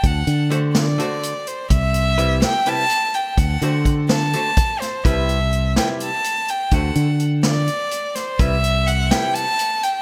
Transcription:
<<
  \new Staff \with { instrumentName = "Violin" } { \time 7/8 \key c \lydian \tempo 4 = 126 fis''4 r8 d''4. c''8 | e''4. g''8 a''4 g''8 | fis''4 r8 a''4. c''8 | e''4. g''8 a''4 g''8 |
fis''4 r8 d''4. c''8 | e''4 fis''8 g''8 a''4 g''8 | }
  \new Staff \with { instrumentName = "Hollow-body jazz guitar" } { \time 7/8 \key c \lydian r4 <d a fis' c''>8 r8 <d a fis' c''>8 r4 | r4 <c g e' b'>8 r8 <c g e' b'>8 r4 | r8 <d a fis' c''>4. <d a fis' c''>8 r4 | <c g e' b'>8 r4 <c g e' b'>8 r4. |
<d a fis' c''>8 r2. | <c g e' b'>8 r4 <c g e' b'>8 r4. | }
  \new Staff \with { instrumentName = "Fingered electric bass" } { \clef bass \time 7/8 \key c \lydian d,8 d2 r4 | c,2 r4. | d,8 d2 r4 | c,2 r4. |
d,8 d2 r4 | c,2 r4. | }
  \new DrumStaff \with { instrumentName = "Drums" } \drummode { \time 7/8 <hh bd>8 hh8 hh8 <hh sn>8 hh8 hh8 hh8 | <hh bd>8 hh8 hh8 <hh sn>8 hh8 hh8 hh8 | <hh bd>8 hh8 <hh bd>8 <hh sn>8 hh8 <hh bd>8 <hh sn>8 | <hh bd>8 hh8 hh8 <hh sn>8 hh8 hh8 hh8 |
<hh bd>8 hh8 hh8 <hh sn>8 hh8 hh8 <hh sn>8 | <hh bd>8 hh8 hh8 <hh sn>8 hh8 hh8 hh8 | }
>>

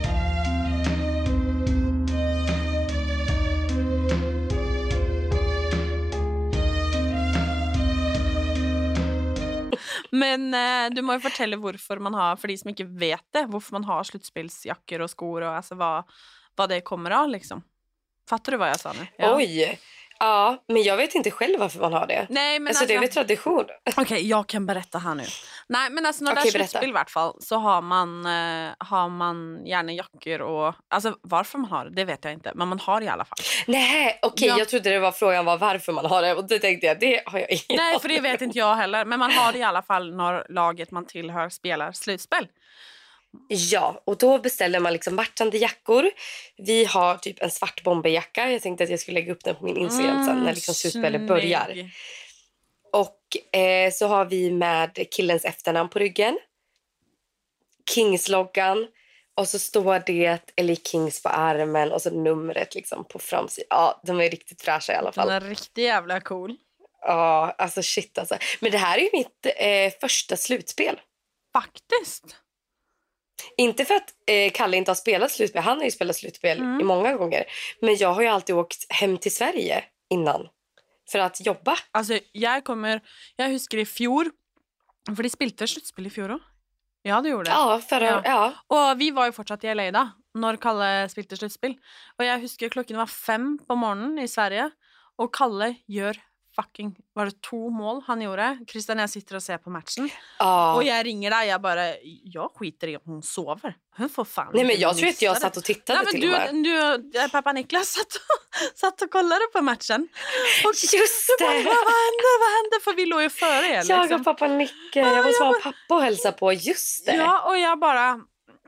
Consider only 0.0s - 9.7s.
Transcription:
<<
  \new Staff \with { instrumentName = "Violin section" } { \time 4/4 \key f \dorian \tempo 4 = 74 f''8. ees''8. c''8 c''8 ees''4 d''8~ | d''8 c''4 d''8 c''8 d''4 r8 | ees''8. f''8. ees''4. c''8 ees''8 | }
  \new Staff \with { instrumentName = "Grand piano" } { \time 4/4 \key f \dorian f8 c'8 ees'8 c'8 c8 c'8 ees'4 | ees'8 c'8 f'8 aes'8 f'8 aes'8 f'8 aes'8 | ees8 c'8 ees'8 c'8 ees8 c'8 ees'8 ees8 | }
  \new Staff \with { instrumentName = "Sub bass" } { \clef bass \time 4/4 \key f \dorian ees,8. ees,4~ ees,16 ees,4. d,8 | ees,8. ees,8. c,8 ees,4. d,8 | ees,8. ees,4~ ees,16 ees,4. aes,,8 | }
  \new DrumStaff \with { instrumentName = "Drums" } \drummode { \time 4/4 <hh bd>8 hh8 <hh sn>8 <hh bd>8 <hh bd>8 hh8 <hh sn>8 hh8 | <hh bd>8 hh8 <hh sn>8 <hh bd>8 <hh bd>8 <hh bd>8 <hh sn>8 hh8 | <hh bd>8 hh8 <hh sn>8 <hh bd>8 <hh bd>8 hh8 <hh sn>8 hh8 | }
>>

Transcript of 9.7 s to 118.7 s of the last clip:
Men eh, du må ju fortelle hvorfor man har, for de som ikke vet det, hvorfor man har sluttspillsjakker og skor, og altså hva, hva det kommer av, liksom. Fattar du vad jag sa nu? Ja. Oj! Ja, men jag vet inte själv varför man har det. Nej, men alltså, det är väl tradition. Okej, jag kan berätta här nu. Nej, men alltså när det berätta. slutspel i vart fall så har man, eh, har man gärna jackor och, alltså varför man har det, det vet jag inte, men man har det i alla fall. Nej, okej, Ja. jag trodde det var frågan var varför man har det och det tänkte jag, det har jag ingen Nej, för det vet inte jag heller, men man har det i alla fall när laget man tillhör spelar slutspel. Ja, och då beställer man liksom matchande jackor. Vi har typ en svart bomberjacka. Jag tänkte att jag skulle lägga upp den på min Instagram sen när liksom slutspelet börjar. Mm. Och eh, så har vi med killens efternamn på ryggen. Kings-loggan. Och så står det Ellie Kings på armen och så numret liksom på framsidan. Ja, de är riktigt fräscha i alla fall. Den är riktigt jävla cool. Ja, alltså shit alltså. Men det här är ju mitt eh, första slutspel. Faktiskt. Inte för att eh, Kalle inte har spelat slutspel, han har ju spelat slutspel Mm. i många gånger. Men jag har ju alltid åkt hem till Sverige innan för att jobba. Altså, jeg kommer Jeg husker i fjor For de spilte sluttspill i fjor òg. Ja, de gjorde det. Ja, förra, Ja. ja. Og vi var jo fortsatt i LA da, når Kalle spilte sluttspill. Og jeg husker klokken var fem på morgenen i Sverige, og Kalle gjør fucking Var det to mål han gjorde? Christian, jeg sitter og ser på matchen, ja. og jeg ringer deg, jeg bare Jeg skiter i om hun sover. Hun får faen Nej men jag tror att jag det. satt och tittade Nej, men till och med. du, du, eh, pappa Niklas satt och, satt och kollade på matchen. Och Just bara, det! vad hände, vad hände? För vi låg ju före er. Jag Liksom. och pappa Nicke, jag måste vara pappa och hälsa på. Just det! Ja, och jag bara...